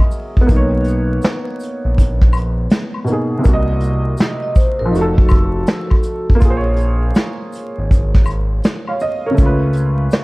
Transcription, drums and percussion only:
0.11 open hi-hat, shaker
0.37 kick
0.49 kick, closed hi-hat, shaker
0.84 closed hi-hat, shaker
1.22 snare, closed hi-hat, shaker
1.60 closed hi-hat, shaker
1.98 kick, closed hi-hat, shaker
2.22 kick, snare
2.33 closed hi-hat, high woodblock, shaker
2.70 snare, closed hi-hat, shaker
2.94 high woodblock
3.07 closed hi-hat, shaker
3.44 kick, closed hi-hat, shaker
3.80 closed hi-hat, shaker
4.17 snare, closed hi-hat, shaker
4.55 kick, shaker
4.59 closed hi-hat
4.95 closed hi-hat, shaker
5.18 kick
5.29 kick, closed hi-hat, high woodblock, shaker
5.67 snare, closed hi-hat, shaker
5.90 kick, high woodblock
6.03 closed hi-hat, shaker
6.30 kick
6.41 kick, closed hi-hat, shaker
6.76 closed hi-hat
6.80 shaker
7.15 snare, closed hi-hat, shaker
7.53 closed hi-hat, shaker
7.91 kick, closed hi-hat, shaker
8.14 kick, snare
8.26 high woodblock, shaker
8.30 closed hi-hat
8.63 snare, closed hi-hat, shaker
8.87 high woodblock
9.00 open hi-hat, shaker
9.38 kick, closed hi-hat, shaker
9.73 closed hi-hat, shaker
10.11 snare, closed hi-hat, shaker

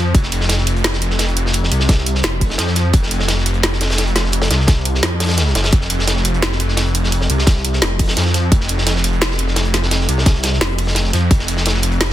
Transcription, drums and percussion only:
0.15 kick, closed hi-hat
0.23 snare
0.32 closed hi-hat
0.41 snare
0.49 snare, closed hi-hat
0.57 snare
0.67 closed hi-hat
0.76 closed hi-hat
0.84 snare, closed hi-hat
0.93 snare
1.02 closed hi-hat
1.10 snare
1.19 snare, closed hi-hat
1.28 closed hi-hat
1.37 closed hi-hat
1.46 snare
1.53 closed hi-hat
1.63 snare
1.72 closed hi-hat
1.80 snare
1.89 kick, snare, closed hi-hat
1.97 snare
2.06 closed hi-hat
2.15 snare
2.23 snare, closed hi-hat
2.41 kick, closed hi-hat, open hi-hat
2.50 snare
2.58 snare, closed hi-hat
2.67 snare
2.75 snare, closed hi-hat
2.93 kick, closed hi-hat
3.03 snare
3.11 closed hi-hat
3.19 snare
3.28 snare, closed hi-hat
3.38 snare
3.46 closed hi-hat
3.54 closed hi-hat
3.63 snare, closed hi-hat
3.73 snare
3.81 snare, closed hi-hat
3.90 snare, closed hi-hat
3.98 snare, closed hi-hat
4.07 closed hi-hat
4.16 snare, closed hi-hat
4.25 snare
4.32 closed hi-hat
4.42 snare, closed hi-hat
4.51 snare, closed hi-hat
4.60 snare
4.68 kick, snare, closed hi-hat
4.77 snare
4.85 closed hi-hat
4.94 snare
5.03 snare, closed hi-hat
5.20 snare, closed hi-hat
5.24 snare, closed hi-hat
5.29 snare, closed hi-hat
5.37 snare, closed hi-hat
5.46 snare
5.55 snare, closed hi-hat
5.64 snare, closed hi-hat
5.72 kick, closed hi-hat
5.81 snare
5.90 closed hi-hat
5.99 snare
6.07 snare, closed hi-hat
6.16 snare
6.25 closed hi-hat
6.34 closed hi-hat
6.42 snare, closed hi-hat
6.52 snare
6.60 closed hi-hat
6.68 snare
6.77 snare, closed hi-hat
6.86 closed hi-hat
6.95 closed hi-hat
7.04 snare
7.12 closed hi-hat
7.21 snare
7.30 closed hi-hat
7.38 snare
7.47 kick, snare, closed hi-hat
7.56 snare
7.65 closed hi-hat
7.73 snare
7.82 snare, closed hi-hat
7.99 kick, closed hi-hat, open hi-hat
8.08 snare
8.17 snare, closed hi-hat
8.25 snare
8.34 snare, closed hi-hat
8.52 kick, closed hi-hat
8.60 snare
8.68 closed hi-hat
8.78 snare
8.87 snare, closed hi-hat
8.96 snare
9.04 closed hi-hat
9.13 closed hi-hat
9.22 snare, closed hi-hat
9.31 snare
9.39 closed hi-hat
9.47 snare
9.56 snare, closed hi-hat
9.65 closed hi-hat
9.74 snare, closed hi-hat
9.82 snare
9.91 snare, closed hi-hat
10.00 snare
10.09 closed hi-hat
10.18 snare
10.26 kick, snare, closed hi-hat
10.34 snare
10.43 snare, closed hi-hat
10.53 snare
10.61 snare, closed hi-hat
10.70 closed hi-hat
10.78 closed hi-hat, open hi-hat
10.87 snare
10.95 snare, closed hi-hat
11.04 snare
11.13 snare, closed hi-hat
11.31 kick, closed hi-hat
11.39 snare
11.48 closed hi-hat
11.57 snare
11.66 snare, closed hi-hat
11.74 snare
11.82 closed hi-hat
11.92 closed hi-hat
12.01 snare, closed hi-hat

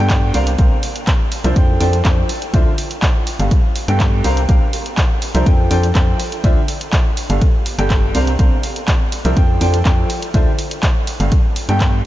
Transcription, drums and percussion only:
0.10 kick, clap, closed hi-hat, ride
0.34 open hi-hat, ride
0.47 closed hi-hat
0.58 kick, closed hi-hat, ride
0.83 open hi-hat, ride
0.96 closed hi-hat
1.07 kick, clap, closed hi-hat, ride
1.32 open hi-hat, ride
1.44 closed hi-hat
1.56 kick, closed hi-hat, ride
1.81 open hi-hat, ride
1.93 closed hi-hat
2.05 kick, clap, closed hi-hat, ride
2.29 open hi-hat, ride
2.42 closed hi-hat
2.54 kick, closed hi-hat, ride
2.78 open hi-hat, ride
2.91 closed hi-hat
3.02 kick, clap, closed hi-hat, ride
3.27 open hi-hat, ride
3.40 closed hi-hat
3.51 kick, closed hi-hat, ride
3.76 open hi-hat, ride
3.88 closed hi-hat
4.00 kick, clap, closed hi-hat, ride
4.24 open hi-hat, ride
4.37 closed hi-hat
4.49 kick, closed hi-hat, ride
4.73 open hi-hat, ride
4.86 closed hi-hat
4.98 kick, clap, closed hi-hat, ride
5.22 open hi-hat, ride
5.35 closed hi-hat
5.46 kick, closed hi-hat, ride
5.71 open hi-hat, ride
5.83 closed hi-hat
5.95 kick, clap, closed hi-hat, ride
6.20 open hi-hat, ride
6.32 closed hi-hat
6.44 kick, closed hi-hat, ride
6.68 open hi-hat, ride
6.81 closed hi-hat
6.93 kick, clap, closed hi-hat, ride
7.17 open hi-hat, ride
7.30 closed hi-hat
7.41 kick, closed hi-hat, ride
7.66 open hi-hat, ride
7.79 closed hi-hat
7.90 kick, clap, closed hi-hat, ride
8.15 open hi-hat, ride
8.27 closed hi-hat
8.39 kick, closed hi-hat, ride
8.63 open hi-hat, ride
8.76 closed hi-hat
8.88 kick, clap, closed hi-hat, ride
9.12 open hi-hat, ride
9.25 closed hi-hat
9.37 kick, closed hi-hat, ride
9.61 open hi-hat, ride
9.74 closed hi-hat
9.85 kick, clap, closed hi-hat, ride
10.10 open hi-hat, ride
10.22 closed hi-hat
10.34 kick, closed hi-hat, ride
10.59 open hi-hat, ride
10.71 closed hi-hat
10.83 kick, clap, closed hi-hat, ride
11.07 open hi-hat, ride
11.20 closed hi-hat
11.32 kick, closed hi-hat, ride
11.56 open hi-hat, ride
11.69 closed hi-hat
11.80 kick, clap, closed hi-hat, ride

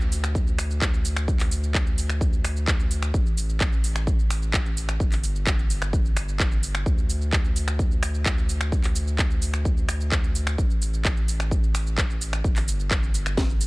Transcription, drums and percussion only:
0.01 shaker
0.12 open hi-hat, shaker
0.24 finger snap, shaker
0.35 kick, shaker
0.47 shaker
0.58 finger snap, open hi-hat, shaker
0.70 shaker
0.82 kick, clap, shaker
0.94 shaker
1.05 open hi-hat, shaker
1.17 finger snap, shaker
1.28 kick, shaker
1.40 clap, open hi-hat, shaker
1.51 open hi-hat, shaker
1.63 shaker
1.75 kick, clap, shaker
1.87 shaker
1.98 open hi-hat, shaker
2.10 finger snap, shaker
2.21 kick, shaker
2.33 shaker
2.45 finger snap, open hi-hat, shaker
2.56 shaker
2.68 kick, clap, shaker
2.80 shaker
2.91 open hi-hat, shaker
3.02 finger snap, shaker
3.14 kick, shaker
3.26 shaker
3.37 open hi-hat, shaker
3.49 shaker
3.61 kick, clap, shaker
3.73 shaker
3.84 open hi-hat, shaker
3.96 finger snap, shaker
4.07 kick, shaker
4.19 shaker
4.30 finger snap, open hi-hat, shaker
4.43 shaker
4.54 kick, clap, shaker
4.66 shaker
4.77 open hi-hat, shaker
4.89 finger snap, shaker
5.00 kick, shaker
5.12 clap, open hi-hat, shaker
5.24 open hi-hat, shaker
5.36 shaker
5.47 kick, clap, shaker
5.59 shaker
5.70 open hi-hat, shaker
5.82 finger snap, shaker
5.93 kick, shaker
6.05 shaker
6.17 finger snap, open hi-hat, shaker
6.28 shaker
6.40 kick, clap, shaker
6.52 shaker
6.63 open hi-hat, shaker
6.75 finger snap, shaker
6.86 kick, shaker
6.98 shaker
7.10 open hi-hat, shaker
7.21 shaker
7.33 kick, clap, shaker
7.45 shaker
7.56 open hi-hat, shaker
7.68 finger snap, shaker
7.79 kick, shaker
7.91 shaker
8.03 finger snap, open hi-hat, shaker
8.15 shaker
8.26 kick, clap, shaker
8.38 shaker
8.49 open hi-hat, shaker
8.61 finger snap, shaker
8.72 kick, shaker
8.84 clap, open hi-hat, shaker
8.95 open hi-hat, shaker
9.07 shaker
9.19 kick, clap, shaker
9.31 shaker
9.42 open hi-hat, shaker
9.54 finger snap, shaker
9.65 kick, shaker
9.77 shaker
9.89 finger snap, open hi-hat, shaker
10.01 shaker
10.12 kick, clap, shaker
10.24 shaker
10.35 open hi-hat, shaker
10.47 finger snap, shaker
10.58 kick, shaker
10.70 shaker
10.82 open hi-hat, shaker
10.94 shaker
11.05 kick, clap, shaker
11.17 shaker
11.28 open hi-hat, shaker
11.40 finger snap, shaker
11.51 kick, shaker
11.64 shaker
11.75 finger snap, open hi-hat, shaker
11.87 shaker
11.98 kick, clap, shaker
12.10 shaker
12.21 open hi-hat, shaker
12.33 finger snap, shaker
12.44 kick, shaker
12.56 clap, open hi-hat, shaker
12.68 open hi-hat, shaker
12.80 shaker
12.91 kick, clap, shaker
13.03 shaker
13.14 open hi-hat, shaker
13.26 finger snap, shaker
13.37 kick, snare, shaker
13.50 shaker
13.61 open hi-hat, shaker

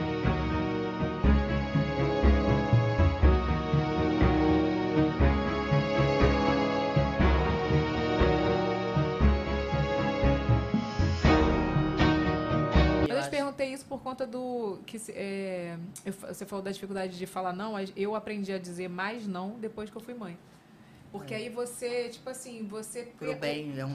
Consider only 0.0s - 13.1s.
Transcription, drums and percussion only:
0.25 taiko
1.00 taiko mid
1.24 taiko
1.75 taiko mid
2.24 taiko
2.48 taiko low-mid
2.73 taiko low-mid
2.98 taiko low
3.23 taiko
3.73 taiko mid
4.22 taiko
4.96 taiko mid
5.20 taiko
5.71 taiko mid
6.21 taiko
6.96 taiko mid
7.20 taiko
7.70 taiko mid
8.20 taiko
8.96 taiko mid
9.21 taiko
9.72 taiko mid
10.23 taiko
10.49 taiko low-mid
10.74 taiko high
10.99 taiko low
11.25 taiko
11.75 taiko mid
12.00 taiko
12.51 taiko mid
12.75 taiko

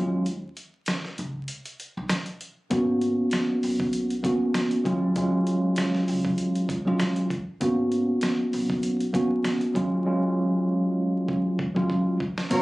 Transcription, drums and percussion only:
0.26 closed hi-hat
0.57 closed hi-hat
0.86 cross-stick, snare, closed hi-hat
1.05 snare
1.18 closed hi-hat
1.48 closed hi-hat
1.65 closed hi-hat
1.80 closed hi-hat
2.09 cross-stick, snare, closed hi-hat
2.26 closed hi-hat
2.41 closed hi-hat
2.71 kick, closed hi-hat
3.02 closed hi-hat
3.31 cross-stick, snare, closed hi-hat
3.63 open hi-hat
3.80 kick
3.93 closed hi-hat
4.10 closed hi-hat
4.24 kick, closed hi-hat
4.54 cross-stick, snare, closed hi-hat
4.71 closed hi-hat
4.85 kick, closed hi-hat
5.16 kick, closed hi-hat
5.47 closed hi-hat
5.76 cross-stick, snare, closed hi-hat
5.95 snare
6.08 open hi-hat
6.25 kick
6.38 closed hi-hat
6.56 closed hi-hat
6.69 kick, closed hi-hat
7.00 cross-stick, snare, closed hi-hat
7.16 closed hi-hat
7.30 kick, closed hi-hat
7.61 kick, closed hi-hat
7.92 closed hi-hat
8.21 cross-stick, snare, closed hi-hat
8.53 open hi-hat
8.70 kick
8.83 closed hi-hat
9.00 closed hi-hat
9.14 kick, closed hi-hat
9.44 cross-stick, snare, closed hi-hat
9.61 closed hi-hat
9.75 kick, closed hi-hat
11.28 kick
11.59 kick
11.76 kick
11.90 kick
12.20 kick
12.38 snare
12.51 kick, closed hi-hat, crash

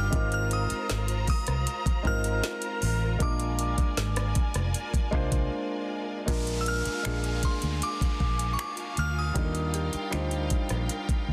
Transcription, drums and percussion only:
0.13 kick, closed hi-hat
0.32 closed hi-hat
0.51 closed hi-hat
0.70 closed hi-hat
0.89 snare, closed hi-hat
1.08 closed hi-hat
1.27 kick, open hi-hat
1.47 cross-stick, closed hi-hat
1.67 closed hi-hat
1.86 kick, closed hi-hat
2.05 kick
2.24 closed hi-hat
2.44 snare, closed hi-hat
2.62 closed hi-hat
2.82 open hi-hat
3.20 kick, closed hi-hat
3.40 closed hi-hat
3.59 closed hi-hat
3.78 kick, closed hi-hat
3.97 snare, closed hi-hat
4.16 cross-stick, closed hi-hat
4.35 kick, closed hi-hat
4.54 cross-stick, closed hi-hat
4.74 closed hi-hat
4.94 kick, closed hi-hat
5.13 kick
5.32 kick, closed hi-hat
6.28 kick, closed hi-hat
6.47 closed hi-hat
6.66 closed hi-hat
6.85 closed hi-hat
7.05 finger snap, closed hi-hat
7.24 closed hi-hat
7.43 kick, closed hi-hat
7.62 closed hi-hat
7.82 closed hi-hat
8.01 kick, closed hi-hat
8.20 kick
8.39 closed hi-hat
8.59 finger snap, closed hi-hat
8.77 closed hi-hat
8.97 closed hi-hat
9.36 kick, closed hi-hat
9.55 closed hi-hat
9.74 closed hi-hat
9.93 closed hi-hat
10.13 finger snap, closed hi-hat
10.31 closed hi-hat
10.50 kick, closed hi-hat
10.69 cross-stick, closed hi-hat
10.89 closed hi-hat
11.09 kick, closed hi-hat

